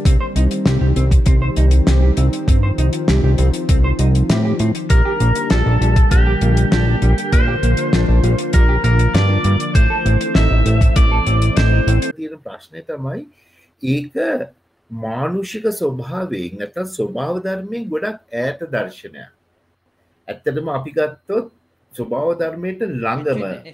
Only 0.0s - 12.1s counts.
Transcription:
<<
  \new Staff \with { instrumentName = "Lead electric guitar" } { \time 4/4 \key g \minor \tempo 4 = 99 r1 | r1 | bes'4 a'4 g'4 g'4 | c''2 bes'8 bes'8 d''4 |
c''4 e''4 d''4 c''4 | }
  \new Staff \with { instrumentName = "Clean electric guitar" } { \time 4/4 \key g \minor c'16 c''16 ees'16 r16 g'16 g'16 c'16 r16 c'16 c''16 ees'16 r16 g'16 g'16 c'16 r16 | c'16 c''16 ees'16 r16 g'16 g'16 c'16 r16 c'16 c''16 ees'16 r16 g'16 g'16 c'16 r16 | g16 g'16 bes16 r16 d'16 d'16 g16 r16 g16 g'16 bes16 r16 d'16 d'16 g16 r16 | g16 g'16 bes16 r16 d'16 d'16 g16 r16 g16 g'16 bes16 r16 d'16 d'16 g16 r16 |
a16 a'16 c'16 r16 ees'16 ees'16 a16 r16 a16 a'16 c'16 r16 ees'16 ees'16 a16 r16 | }
  \new Staff \with { instrumentName = "Analog synth pad" } { \clef bass \time 4/4 \key g \minor << { <ees c'>1~ | <ees c'>1 | <d bes>1~ | <d bes>1 |
<e c'>1 | } \\ { g1 | f1 | g1 | f1 |
a1 | } >> }
  \new Staff \with { instrumentName = "Analog synth bass" } { \clef bass \time 4/4 \key g \minor c,16 r16 c,16 r16 c,16 c,16 c,8 c,8 c,8 c,8 c,16 r16 | g,,8 c,16 r16 c,16 c,16 c,16 r16 c,8 c,8 a,8 a,16 r16 | bes,,16 r16 bes,,16 r16 bes,,16 bes,,16 bes,,8 bes,,8 bes,,8 bes,,8 bes,,16 r16 | bes,8 bes,,16 r16 bes,,16 bes,,16 bes,,16 r16 bes,,8 bes,,8 g,8 g,16 r16 |
a,,16 r16 a,,16 r16 a,,16 a,,16 a,,8 a,,8 a,,8 a,,8 a,,16 r16 | }
  \new DrumStaff \with { instrumentName = "Drums" } \drummode { \time 4/4 <hh bd>8 hh16 hh16 <hh sn>8 hh16 <hh bd>16 <hh bd>8 hh16 hh16 <hh sn>8 hh16 hh16 | <hh bd>8 hh16 hh16 <hh sn>8 hh16 hh16 <hh bd>8 hh16 hh16 <hh sn>8 hh16 hh16 | <hh bd>8 hh16 hh16 <hh sn>8 hh16 <hh bd>16 <hh bd>8 hh16 hh16 <hh sn>8 hh16 hh16 | <hh bd>8 hh16 hh16 <hh sn>8 hh16 hh16 <hh bd>8 hh16 hh16 <hh sn>8 hh16 hh16 |
<hh bd>8 hh16 hh16 <hh sn>8 hh16 <hh bd>16 <hh bd>8 hh16 hh16 <hh sn>8 hh16 hh16 | }
>>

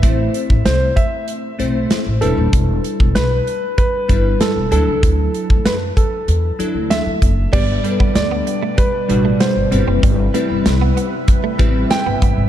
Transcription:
<<
  \new Staff \with { instrumentName = "Grand piano" } { \time 4/4 \key g \major \tempo 4 = 96 e''4 c''8 e''2 a'8~ | a'4 b'4 b'4 a'8 a'8~ | a'4 b'8 a'4. e''4 | d''4 d''4 b'4 c''8. r16 |
r2. g''4 | }
  \new Staff \with { instrumentName = "Analog synth pad" } { \time 4/4 \key g \major r1 | r1 | r1 | <b, g d' d''>2.~ <b, g d' d''>8 <c g e' b' e''>8~ |
<c g e' b' e''>1 | }
  \new Staff \with { instrumentName = "Synth keys" } { \time 4/4 \key g \major <a c' e' c''>4. r4 <a c' e' c''>4 <g d' e' b'>8~ | <g d' e' b'>4 r4. <g d' e' b'>4 <fis d' e' a'>8~ | <fis d' e' a'>4 r4. <fis d' e' a'>4~ <fis d' e' a'>16 r16 | <g b d' b'>8 <g b d' a' b'>4. r8 <b, g d' fis'>4 <g c' e' b'>8~ |
<g c' e' b'>8 <g c' e' b'>4. r8 <g c' e' b'>4~ <g c' e' b'>16 r16 | }
  \new Staff \with { instrumentName = "Clean electric guitar" } { \time 4/4 \key g \major r1 | r1 | r1 | g16 r8 b16 r16 b16 r16 a16 g16 r8 a16 b16 r8 c'16 |
g16 r16 a16 r8 b16 b16 r8 a16 g16 r8 b16 b16 r16 | }
  \new Staff \with { instrumentName = "Upright bass" } { \clef bass \time 4/4 \key g \major a,,8 r16 a,,16 c,8 r4 b,,8 r16 a,,16 e,,16 dis,,16 | e,,8 r16 e,,16 b,,8 r4 g,,8 r16 e,,16 d,16 cis,16 | d,8 r16 d,16 fis,8 r8 e,8 r16 d,8 d,16 fis,,8 | g,,8 r16 g,,16 d,8 r4 a,,8 r16 g,,16 g,,16 fis,,16 |
g,,8 r16 g,,16 c,8 r4 a,,8 r16 g,,16 g,,16 gis,,16 | }
  \new DrumStaff \with { instrumentName = "Drums" } \drummode { \time 4/4 <hh bd>8 hh16 bd16 <hh sn>8 <hh bd>8 hh8 hh8 <hh sn>8 hh8 | <hh bd>8 hh16 bd16 <hh sn>8 hh8 <hh bd>8 <hh bd>8 <hh sn>8 hh8 | <hh bd>8 hh16 bd16 <hh sn>8 <hh bd>8 hh8 hh8 <hh sn>8 <hh bd>8 | <cymc bd>8 hh16 bd16 <hh sn>8 hh8 <hh bd>8 hh8 <hh sn>8 hh8 |
<hh bd>8 hh8 <hh sn>8 hh8 <hh bd>8 <hh bd>8 <hh sn>8 <hh bd>8 | }
>>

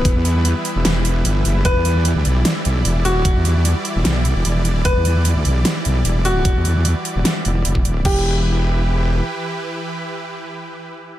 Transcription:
<<
  \new Staff \with { instrumentName = "Grand piano" } { \time 4/4 \key e \minor \tempo 4 = 150 b1 | b'4. r2 fis'8~ | fis'1 | b'4. r2 fis'8~ |
fis'1 | g'1~ | g'1 | }
  \new Staff \with { instrumentName = "Supersaw synth" } { \time 4/4 \key e \minor << { b'1 | d''1~ | d''1~ | d''1~ |
d''1 | <e e' g' b'>1~ | <e e' g' b'>1 | } \\ { <e g e'>1~ | <e g e'>1~ | <e g e'>1~ | <e g e'>1~ |
<e g e'>1 | r1 | r1 | } >> }
  \new Staff \with { instrumentName = "Wobble bass" } { \clef bass \time 4/4 \key e \minor e,,16 e,4 r8 e,,16 e,,4 g,,8 fis,,8 | e,,16 e,4 d,16 b,,8 r8 b,,8 e,,4 | e,,16 e,4 r8 e,,16 b,,8. e,,16 e,,4 | e,,16 e,4 d,16 b,,8 r8 b,,8 e,,4 |
e,,16 e,4 r8 e,,16 r8 e,,8 e,,4 | e,,2. r4 | r1 | }
  \new DrumStaff \with { instrumentName = "Drums" } \drummode { \time 4/4 <hh bd>8 hh8 hh8 hh8 <hh sn>8 hh8 hh8 hh8 | <hh bd>8 hh8 hh8 hh8 <hh sn>8 hh8 hh8 hh8 | <hh bd>8 hh8 hh8 hh8 <hh sn>8 hh8 hh8 hh8 | <hh bd>8 hh8 hh8 hh8 <hh sn>8 hh8 hh8 hh8 |
<hh bd>8 hh8 hh8 hh8 <hh sn>8 hh8 hh16 bd16 hh8 | <cymc bd>4 r4 r4 r4 | r4 r4 r4 r4 | }
>>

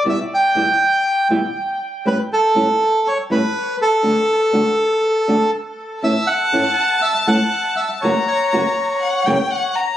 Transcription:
<<
  \new Staff \with { instrumentName = "Violin" } { \time 4/4 \key a \mixolydian \tempo 4 = 121 r1 | r1 | r1 | a''1 |
ais''2 fis''8 g''8 fis''8 ais''8 | }
  \new Staff \with { instrumentName = "Bandoneon" } { \time 4/4 \key a \mixolydian e''8 g''2 r4. | b'8 a'4. cis''8 b'4 a'8~ | a'2. r4 | e''8 fis''4. e''8 fis''4 e''8 |
cis''8 cis''2 r4. | }
  \new Staff \with { instrumentName = "Nylon-string guitar" } { \clef bass \time 4/4 \key a \mixolydian <e, b, e g b e'>8 r8 <e, b, e g b e'>8 r4 <e, b, e g b e'>8 r4 | <a, e g cis' e'>8 r8 <a, e g cis' e'>8 r4 <a, e g cis' e'>8 r4 | <d a d' fis'>8 r8 <d a d' fis'>8 r4 <d a d' fis'>8 r4 | <a, e a cis' e'>8 r8 <a, e a cis' e'>8 r4 <a, e a cis' e'>8 r4 |
<fis, cis e ais cis' fis'>8 r8 <fis, cis e ais cis' fis'>8 r4 <fis, cis e ais cis' fis'>8 r4 | }
>>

